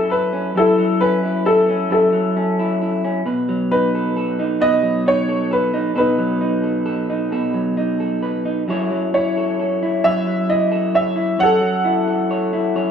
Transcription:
Already playing: F#2 F#3 C#4 E4 A4
0.10 A4 B4
0.33 C#4
0.55 F#2 E4 A4
0.78 F#3
1.01 C#4 B4
1.23 E4
1.45 E4 A4
1.69 C#4
1.90 F#2 E4 A4
2.13 F#3
2.37 C#4
2.59 E4
2.81 E4
3.04 C#4
3.26 B2 B4
3.49 F#3
3.71 D#4 B4
3.95 A4
4.17 A4
4.39 D#4
4.61 B2 B4 D#5
4.83 F#3
5.06 D#4 C#5
5.29 A4
5.51 A4 B4
5.74 D#4
5.95 B2 A4 B4
6.00 D#4
6.18 F#3
6.41 D#4
6.63 A4
6.86 A4
7.10 D#4
7.32 B2 A4
7.54 F#3
7.77 D#4
8.00 A4
8.23 B4
8.45 D#4
8.68 F#2 F#3 E4 A4 C#5
8.91 F#3
9.14 E4 C#5
9.37 A4
9.60 A4
9.83 E4
10.04 F#2 C#5 E5
10.27 F#3
10.49 E4 D#5
10.72 A4
10.94 C#5 E5
11.16 E4
11.39 F#2 C#5 F#5
11.43 A4
11.61 F#3
11.84 E4
12.08 A4
12.31 C#5
12.53 E4
12.75 F#2 C#5

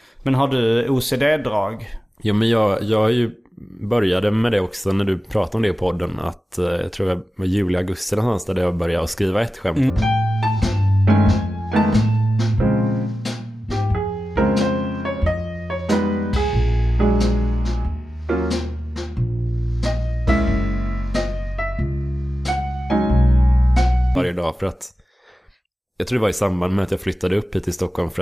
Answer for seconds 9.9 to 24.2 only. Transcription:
9.96 A2, brush sweep, snare
10.02 G5
10.43 A5
10.62 G2, snare, hi-hat pedal
11.07 D#3 G#3 A3 C#4 G#5
11.26 F2, brush sweep, snare
11.72 D#3 G#3 A3 B3 G#5
11.76 A5
11.92 A2, snare, hi-hat pedal
12.39 snare
12.58 A#2 C#3 F3 G#3 C4, brush sweep
13.25 snare, hi-hat pedal
13.68 G#2 G4, snare
13.90 F2, brush sweep
13.95 G#4
14.36 C#3 F3 G#3 C4 A#4, kick
14.56 snare, hi-hat pedal
14.61 C5
15.05 C#5
15.22 F2, brush sweep
15.26 D#5
15.70 C#5
15.88 G3 G#3 B3 D#4 B4, snare, hi-hat pedal
16.33 G#4, kick, ride
16.53 A#1, brush sweep
16.99 F#3 G#3 D4 G#4
17.20 snare, hi-hat pedal
17.65 snare
17.84 D#2, brush sweep
18.29 F#3 A#3 C#4 F4
18.50 snare, hi-hat pedal
18.96 snare
19.17 A#1, brush sweep
19.82 D#5, snare, hi-hat pedal
20.27 G#3 A#3 C#4 E4 E5, kick, ride
20.47 F#1, brush sweep
21.14 D#5, snare, hi-hat pedal
21.58 E5
21.79 C#2, brush sweep
22.45 F#5, snare, hi-hat pedal
22.90 F#3 G#3 C#4 D#4 G#5
23.10 B1, brush sweep
23.76 F#5, snare, hi-hat pedal

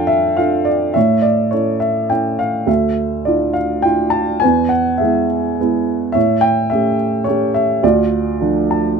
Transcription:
Already playing: F2 D4 F4 A4 F5 G5 A5
0.07 E5
0.37 D4 F4 A4 F5
0.65 D5
0.94 A2 C#5 E5
1.22 D5
1.51 C#4 E4 A4 C#5
1.80 E5
2.10 C#4 E4 A4 G5
2.39 F5
2.67 D2 A4 E5
3.25 D4 E4 F4 D5
3.53 F5
3.82 D4 E4 F4 G5
4.10 A5
4.40 E2 B4 G#5
4.69 F#5
4.98 G#3 G#4 E5
5.03 B3 E4
5.60 G#3 B3 E4
6.12 A2 C#5 E5
6.41 G5
6.70 A3 C#4 G4 E5
7.24 A3 G4 C#5
7.28 C#4
7.54 E5
7.83 D2 F4 D5
8.41 F3 A3 D4
8.71 A5

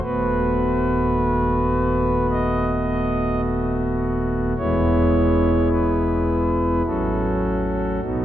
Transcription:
0.03 D#1 D#2 A3 B3 F#4 B4
2.31 D#5
4.58 E1 E2 G#3 B3 E4 C#5
5.71 B4
6.86 A1 A2 F#3 C#4 F#4 A4
8.02 B1 B2 F#3 B3 D#4 F#4

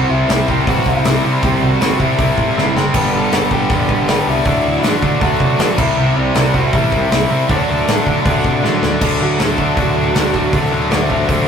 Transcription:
Already playing: C3 G3 C4 E4
0.10 C2 E4 E5
0.29 C2 C3 G3 C4, snare, open hi-hat
0.48 C2 C3 G3 C4 E4 G4 G5, kick
0.67 A1 C3 G3 C4 F#4 F#5, kick, open hi-hat
0.86 C2 E4 E5, kick
1.05 C2 C3 G3 C4, snare, open hi-hat
1.23 C3 G3 C4 E4
1.43 C2 C3 G3 C4 G4 G5, kick, open hi-hat
1.61 C2 F#4 F#5
1.80 G1 C3 G3 C4, snare, open hi-hat
1.99 C3 G3 C4 E4 E5, kick
2.18 C2 C3 G3 C4, kick, open hi-hat
2.38 A2, kick
2.55 G1 C3 G3 C4, snare
2.74 F#1 C3 G3 C4 G4 G5, snare
2.94 G1 G2 D3 G3 B3 D4, kick, open hi-hat, crash
3.12 G1 A4 A5
3.32 G1 G2 D3 G3, snare, open hi-hat
3.51 G1 G2 D3 G3 G4 G5, kick
3.70 E1 G2 D3 G3 B3 D4, kick, open hi-hat
3.89 G1, kick
4.08 G1 G2 D3 G3 G4 G5, snare, open hi-hat
4.27 C2 G2 D3 G3 E4 E5
4.45 D2 D3 F#3 A3 D4, kick, open hi-hat
4.64 D2
4.83 A1 D3 A3 D4 D5, snare, open hi-hat
5.02 D3 A3 D4, kick
5.21 D2 D3 F#3 A3 D4 F#4 F#5, kick, open hi-hat
5.40 C3, kick
5.59 A1 D3 A3 D4, snare, open hi-hat
5.77 C2 C3 G3 C4 E4 E5, kick, crash
5.97 C2 C3 G3 C4
6.16 C2 D4 D5
6.35 C2 C3 G3 C4, snare, open hi-hat
6.54 C2 C3 G3 C4 E4 F#4 F#5, kick
6.73 A1 C3 G3 C4 E4 E5, kick, open hi-hat
6.92 C2, kick
7.11 C2 C3 G3 C4, snare, open hi-hat
7.31 C3 G3 C4
7.49 D2 D3 F#3 A3 D4 D5, kick, open hi-hat
7.69 D2
7.88 A1 D3 A3 D4, snare, open hi-hat
8.06 D3 A3 D4, kick
8.25 D2 D3 F#3 A3 D4, kick, open hi-hat
8.44 C3, kick
8.63 A1 D3 A3 D4, snare
8.82 D2 D3 A3 D4, snare
9.01 D2 D3 F#3 A3 D4 A4, kick, crash
9.20 D2 D3 A3 D4 F#4
9.39 D2 D3 A3 D4 A4, snare, open hi-hat
9.58 D3 F#3 A3 D4, kick
9.76 D2 D3 A3 D4 F#4, kick, open hi-hat
9.96 D2 D3 A3 D4
10.15 D2 D3 F#3 A3 D4, snare, open hi-hat
10.34 D2 D3 A3 D4, kick
10.52 D2 D3 F#3 A3 D4, kick, open hi-hat
10.71 D2 D3 A3 D4
10.91 D2 D3 A3 D4 C5 E5, snare, open hi-hat
11.09 D3 F#3 A3 D4 C5 E5, kick
11.29 D2 D3 A3 D4 C5 E5, kick, open hi-hat

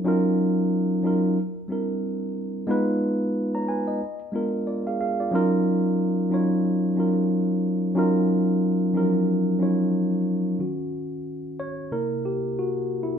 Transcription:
0.04 F#3 C#4 D#4 F4 A#4
1.03 F#3 C#4 D#4 F4
1.07 A#4
1.68 G3 C4 D4 E4
1.72 A#4
2.67 G#3 B3 D#4 F4 B4
3.55 C#5 A#5
3.69 B4 G#5
3.88 D#5
4.32 G#3 B3 D4 F4 A#4
4.67 F4 D5
4.87 G#4 F5
5.01 G#4 F5
5.20 F4 D5
5.31 F#3 C#4 D#4 F4 A#4
6.30 F#3 C#4 D#4 F4 C#5
6.96 F#3 C#4 D#4 F4
7.00 A#4
7.95 F#3 C#4 D#4 F4 A#4
8.93 F3 C#4 D#4 F4 A#4
9.00 F#3
9.59 F#3 C#4 D#4 F4
9.63 C#5
10.59 D#3 C#4 F#4
11.60 C#5
11.91 C3 A#3 E4 A#4
12.25 G4
12.59 F#4
13.03 E4

